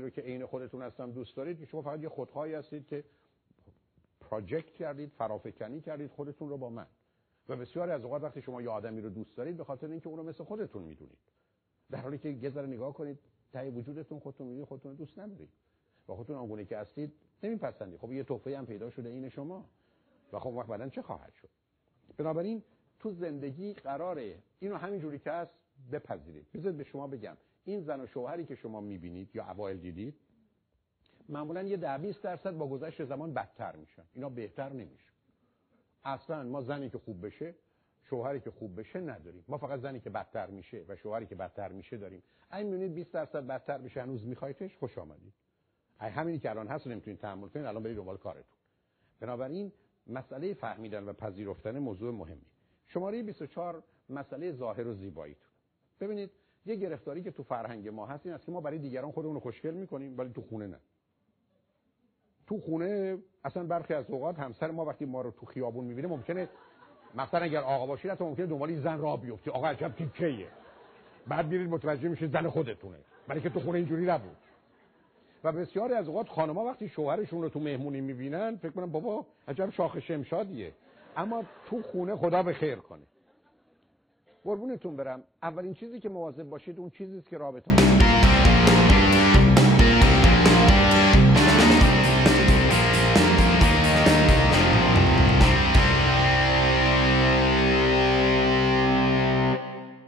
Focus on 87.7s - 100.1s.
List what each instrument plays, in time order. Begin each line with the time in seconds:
87.78 picked electric bass C2, distorted electric guitar C3 G3, snare, crash
88.00 picked electric bass A#2, distorted electric guitar A#3 F4 A#4, kick
88.23 picked electric bass C2, distorted electric guitar C3 G3 C4, kick, crash
88.45 picked electric bass A#1, distorted electric guitar A#2 F3 A#3, kick
88.67 snare, crash
88.90 picked electric bass G2, distorted electric guitar G3 D4 G4, kick
89.12 crash
89.34 picked electric bass C2, distorted electric guitar C3 G3, kick
89.57 picked electric bass C2, distorted electric guitar C3 G3, snare, crash
89.79 picked electric bass A#2, distorted electric guitar A#3 F4 A#4, kick
90.01 picked electric bass C2, distorted electric guitar C3 G3 C4, kick, crash
90.23 picked electric bass A#1, distorted electric guitar A#2 F3 A#3, kick
90.46 snare, crash
90.69 picked electric bass G2, distorted electric guitar G3 D4 G4, kick
90.91 crash
91.13 picked electric bass C2, distorted electric guitar C3 G3, kick
91.36 picked electric bass D2, distorted electric guitar D3 A3 D4, snare
91.47 snare
91.58 picked electric bass D#2, distorted electric guitar D#3 A#3 D#4, snare
91.70 snare
91.80 picked electric bass C2, distorted electric guitar C3 G3 C4, kick, closed hi-hat
92.04 picked electric bass C2, closed hi-hat
92.26 picked electric bass C2, snare, closed hi-hat
92.48 picked electric bass C2, kick, closed hi-hat
92.70 picked electric bass A#1, distorted electric guitar A#2 F3 A#3, closed hi-hat
92.93 closed hi-hat
93.16 picked electric bass F2, snare, closed hi-hat
93.38 picked electric bass F2, kick, closed hi-hat
93.60 picked electric bass D#2, distorted electric guitar D#3 A#3 D#4, kick, closed hi-hat
93.84 closed hi-hat
93.95 snare
94.06 picked electric bass D#2, snare, closed hi-hat
94.29 picked electric bass C2, kick, closed hi-hat
94.51 picked electric bass F1, distorted electric guitar F2 C3 F3, snare
94.73 picked electric bass A#1, high tom
94.96 picked electric bass C2, mid tom
95.07 mid tom
95.18 picked electric bass C2, floor tom
95.29 floor tom
95.41 picked electric bass C2, distorted electric guitar C3 G3, kick, snare
95.45 distorted electric guitar C4
95.74 picked electric bass C2, distorted electric guitar C3 G3, kick, crash
95.79 distorted electric guitar C4